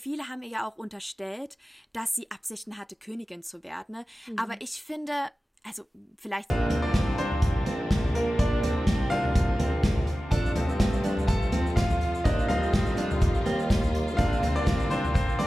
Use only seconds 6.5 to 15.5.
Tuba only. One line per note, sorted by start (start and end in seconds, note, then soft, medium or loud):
6.50 6.81 A#1 loud
6.83 7.68 C2 medium
7.67 8.35 A#1 loud
8.39 8.74 A#1 loud
8.77 9.56 C2 medium
9.60 10.05 A#1 loud
10.32 10.71 F2 loud
10.70 11.49 G2 loud
11.53 12.22 F2 loud
12.25 12.60 D#2 loud
12.63 13.42 F2 loud
13.46 14.20 D#2 loud
14.18 14.54 A#1 loud
14.57 15.13 C2 medium
15.39 15.46 A#1 loud